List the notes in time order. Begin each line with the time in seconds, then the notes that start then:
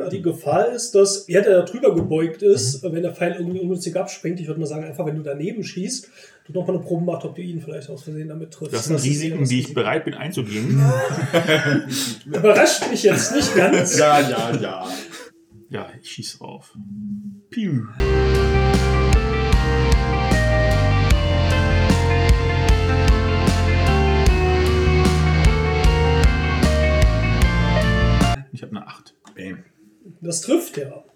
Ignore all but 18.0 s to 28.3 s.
Already playing: C2 C3 D#3 A#3 C4 G4 C5 G5
18.14 C4
18.34 A#3 C4 G4, ride
18.54 C2 G4
18.73 C2 D#3 A#3 C4 G4, snare, ride, tambourine
18.94 G4
19.13 A#3 C4 G4 A4, kick, ride
19.17 A#3
19.33 G4
19.52 C2 C3 D#3 A#3 C4 G4 A#4, kick, ride
19.72 C4
19.91 A#3 C4 G4 C5, kick, ride
20.12 G4
20.31 A#1 D#3 A#3 C4 D#5, snare, ride, tambourine
20.35 G4
20.51 G4
20.70 G1 A#3 C4 G4, ride
20.91 G4
21.09 F1 F2 C3 D#3 A3 C4 F4 D5 F5 A5, kick, ride
21.31 C4
21.49 D#3 A3 C4 F4 C5, ride
21.70 F1 F4
21.88 F1 D#3 C4 A#4, snare, ride, tambourine
21.93 F4
22.10 F4
22.29 D#3 C4 F4, kick, ride
22.49 F4
22.69 F1 F2 C3 D#3 A3 C4 F4 A4, kick, ride
22.88 C4
23.08 D#3 A3 C4 F4, kick, ride
23.28 F4
23.46 F1 D#3 A3 C4 F4, snare, ride, tambourine
23.68 F4
23.85 D2 A3 C4 F4 G4, ride
24.07 F4
24.25 D#2 D#3 A#3 C4 F#4 F#5, kick, ride
24.47 C4
24.64 A#3 C4 F#4, ride
24.86 D#2 F#4
25.04 D#2 D#3 A#3 C4 F#4, snare, ride, tambourine
25.26 F#4
25.43 A#3 C4 F#4 A4, kick, ride
25.66 F#4
25.83 D#2 D#3 A#3 C4 F#4 A#4, kick, ride
26.05 C4
26.22 A#3 C4 F#4 C5, kick, ride
26.43 F#4
26.63 D2 A#3 C4 F#4 D#5, snare, ride, tambourine
26.83 F#4
27.02 A1 A#3 C4 F#4, kick, ride
27.23 F#4
27.41 A#1 A#2 F3 A3 D4 F4 A4 C5 F5 D6, kick, ride
27.61 D4
27.76 D#5
27.81 A3 D4 F4 D5, ride
28.00 A#1 F4
28.20 A#1 F3 A3 D4 F4 F5, snare, ride, tambourine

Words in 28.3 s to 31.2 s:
Ich habe eine 8. Bam. Das trifft ja.